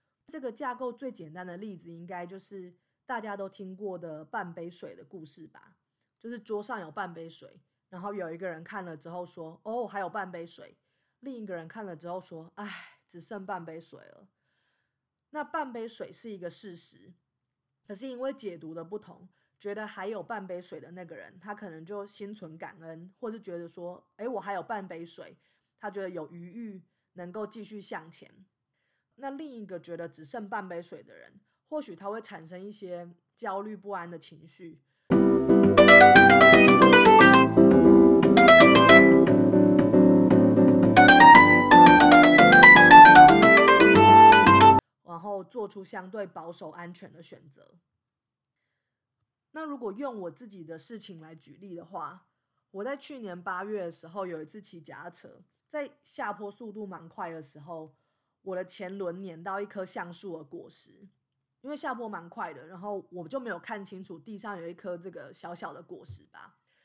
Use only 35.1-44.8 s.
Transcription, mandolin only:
35.78 35.90 D5 medium
35.88 36.00 E5 medium
36.01 36.14 F#5 medium
36.16 36.28 G5 medium
36.30 36.40 F5 medium
36.41 36.54 E5 medium
36.53 36.66 D#5 medium
36.68 36.80 D5 medium
36.82 36.92 C5 medium
36.93 37.05 B4 medium
37.05 37.18 A4 medium
37.21 37.32 G4 medium
37.33 37.41 C5 medium
38.37 38.47 F5 medium
38.48 38.61 E5 medium
38.60 38.74 D5 medium
38.75 38.87 C5 medium
38.89 38.96 E5 medium
40.96 41.08 F#5 medium
41.08 41.20 G5 medium
41.20 41.33 A#5 medium
41.35 41.71 B5 medium
41.71 41.85 A5 medium
41.86 41.99 G5 medium
42.00 42.11 F#5 medium
42.12 42.23 F5 medium
42.23 42.37 E5 medium
42.38 42.51 F5 medium
42.52 42.63 G5 medium
42.63 42.76 B5 loud
42.76 42.89 G#5 medium
42.91 43.03 A5 medium
43.05 43.15 G5 medium
43.15 43.28 F#5 medium
43.28 43.41 F5 medium
43.42 43.55 E5 medium
43.57 43.67 D5 medium
43.68 43.80 C5 medium
43.80 43.93 B4 medium
43.95 44.31 A4 medium
44.32 44.45 B4 medium
44.47 44.59 C5 medium
44.61 44.68 A4 medium

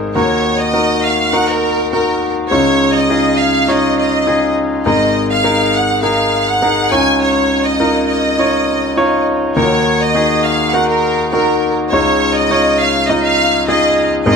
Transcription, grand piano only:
0.00 0.11 G#1 medium
0.00 0.11 G#2 medium
0.00 0.16 D#4 medium
0.00 0.17 G#4 medium
0.00 0.15 A#4 medium
0.00 0.17 C5 medium
0.15 2.46 D#2 medium
0.15 2.46 D#3 medium
0.15 0.68 D#4 medium
0.15 0.68 F#4 medium
0.15 0.68 A#4 medium
0.73 1.27 D#4 medium
0.73 1.27 F#4 medium
0.73 1.27 A#4 medium
1.33 1.86 D#4 medium
1.33 1.86 F#4 medium
1.33 1.86 A#4 medium
1.93 2.45 D#4 medium
1.93 2.45 F#4 medium
1.93 2.46 A#4 medium
2.51 4.82 C#2 medium
2.51 4.82 C#3 medium
2.51 3.04 D#4 medium
2.51 3.04 F4 medium
2.51 3.04 C#5 medium
3.09 3.62 D#4 medium
3.09 3.63 F4 medium
3.09 3.63 G#4 medium
3.68 4.21 D#4 medium
3.68 4.21 F4 medium
3.68 4.21 C#5 medium
4.27 4.80 D#4 medium
4.27 4.80 F4 medium
4.27 4.80 G#4 medium
4.86 6.88 G#1 medium
4.86 6.88 G#2 medium
4.86 5.39 D#4 medium
4.86 5.39 G#4 medium
4.86 5.39 A#4 medium
5.44 5.97 D#4 medium
5.44 5.97 G#4 medium
5.44 5.98 A#4 medium
6.03 6.56 D#4 medium
6.03 6.56 G#4 medium
6.03 6.56 A#4 medium
6.62 6.90 D#4 medium
6.62 6.91 G#4 medium
6.62 6.91 A#4 medium
6.91 9.23 C#2 medium
6.91 9.23 C#3 medium
6.91 7.72 D#4 medium
6.91 7.72 F4 medium
6.91 7.71 C#5 medium
7.80 8.33 D#4 medium
7.80 8.33 F4 medium
7.80 8.33 A#4 medium
8.39 8.92 D#4 medium
8.39 8.92 F4 medium
8.39 8.92 C#5 medium
8.97 9.51 D#4 medium
8.97 9.50 F4 medium
8.97 9.51 C#5 medium
9.56 11.87 D#2 medium
9.56 11.88 D#3 medium
9.56 10.10 D#4 medium
9.56 9.63 F4 soft
9.56 10.10 A#4 medium
9.62 10.13 F#4 medium
10.15 10.68 D#4 medium
10.15 10.68 F#4 medium
10.15 10.68 G#4 medium
10.73 11.27 D#4 medium
10.73 11.27 F#4 medium
10.73 11.27 A#4 medium
11.33 11.86 D#4 medium
11.33 11.86 F#4 medium
11.33 11.86 A#4 medium
11.92 14.23 C#2 medium
11.92 14.23 C#3 medium
11.92 12.45 D#4 medium
11.92 12.46 F4 medium
11.92 12.46 C#5 medium
12.50 13.04 D#4 medium
12.50 13.04 F4 medium
12.50 13.04 C#5 medium
13.09 13.63 D#4 medium
13.09 13.63 F4 medium
13.09 13.63 D#5 medium
13.68 14.21 D#4 medium
13.68 14.21 F4 medium
13.68 14.21 G#4 medium
14.26 14.35 G#1 medium
14.26 14.35 G#2 medium
14.26 14.35 D#4 medium
14.26 14.35 G#4 medium
14.26 14.35 A#4 medium

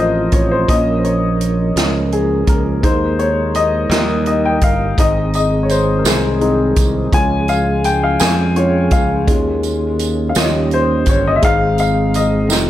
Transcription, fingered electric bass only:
0.00 0.29 A1 medium
0.32 0.66 A1 medium
0.69 1.72 A#1 medium
1.76 2.44 C#2 medium
2.47 2.80 C#2 medium
2.83 3.87 D#2 medium
3.90 4.58 D#2 loud
4.62 4.95 G1 medium
4.98 6.01 G#1 medium
6.05 6.73 C2 medium
6.77 7.10 C2 medium
7.13 8.16 C#2 medium
8.21 8.88 F2 medium
8.91 9.28 C#2 medium
9.28 10.31 D#2 medium
10.36 11.04 D#2 medium
11.06 11.40 G1 loud
11.43 12.51 G#1 medium
12.51 12.70 F1 medium

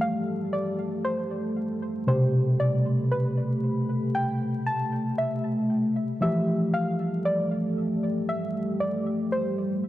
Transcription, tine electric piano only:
0.00 2.06 E3 medium
0.00 2.05 F3 medium
0.00 2.05 A3 medium
0.00 2.06 G4 medium
2.07 6.19 B2 medium
2.07 6.19 C3 medium
2.07 6.19 A3 medium
2.07 6.20 G4 medium
6.21 9.89 E3 medium
6.21 9.89 F3 medium
6.21 9.89 A3 medium
6.21 9.89 G4 medium

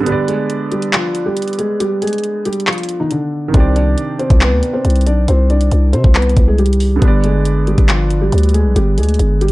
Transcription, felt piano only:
0.06 0.27 G3 medium
0.06 0.27 G4 medium
0.28 0.69 G#3 medium
0.28 0.69 G#4 medium
0.72 0.92 G3 medium
0.72 0.92 G4 medium
0.93 1.24 F3 medium
0.93 1.24 F4 medium
1.26 1.57 G3 medium
1.26 1.57 G4 medium
1.58 1.79 G#3 medium
1.58 1.79 G#4 medium
1.80 2.01 G3 medium
1.80 2.00 G4 medium
2.02 2.43 G#3 medium
2.02 2.43 G#4 medium
2.46 2.66 G3 medium
2.46 2.66 G4 medium
2.67 2.98 F3 medium
2.67 2.98 F4 medium
3.00 3.10 D#3 medium
3.00 3.10 D#4 medium
3.11 3.52 D3 medium
3.11 3.52 D4 medium
3.54 3.75 C4 medium
3.54 3.74 C5 medium
3.76 4.17 D4 medium
3.76 4.17 D5 medium
4.19 4.40 C4 medium
4.19 4.40 C5 medium
4.41 4.72 B3 medium
4.41 4.72 B4 medium
4.73 5.05 C4 medium
4.73 5.04 C5 medium
5.06 5.27 D4 medium
5.06 5.27 D5 medium
5.29 5.49 C4 medium
5.29 5.49 C5 medium
5.50 5.91 D4 medium
5.50 5.91 D5 medium
5.93 6.14 C4 medium
5.93 6.13 C5 medium
6.15 6.46 B3 medium
6.15 6.46 B4 medium
6.48 6.58 G#3 medium
6.48 6.58 G#4 medium
6.59 7.00 G3 medium
6.59 6.99 G4 medium
7.02 7.23 G3 medium
7.02 7.22 G4 medium
7.24 7.65 G#3 medium
7.24 7.65 G#4 medium
7.67 7.88 G3 medium
7.67 7.88 G4 medium
7.89 8.20 F3 medium
7.89 8.19 F4 medium
8.22 8.53 G3 medium
8.22 8.52 G4 medium
8.54 8.75 G#3 medium
8.54 8.74 G#4 medium
8.76 8.97 G3 medium
8.76 8.96 G4 medium
8.98 9.39 G#3 medium
8.98 9.38 G#4 medium
9.41 9.51 G3 medium
9.41 9.51 G4 medium

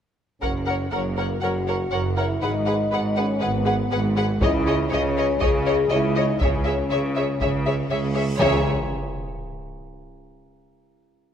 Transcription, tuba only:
0.42 0.87 F#1 soft
0.91 1.36 F#1 soft
1.42 1.86 F#1 soft
1.92 2.36 F#1 soft
2.42 2.86 G#1 soft
2.91 3.36 G#1 soft
3.42 3.86 G#1 medium
3.91 4.36 G#1 medium
4.42 4.86 C#2 medium
4.91 5.35 C#2 medium
5.42 5.85 C#2 medium
5.91 6.28 C#2 medium
6.41 6.85 C#2 medium
6.90 7.35 C#2 medium
7.41 7.85 C#2 soft
7.91 8.34 C#2 soft
8.41 8.61 C#2 medium

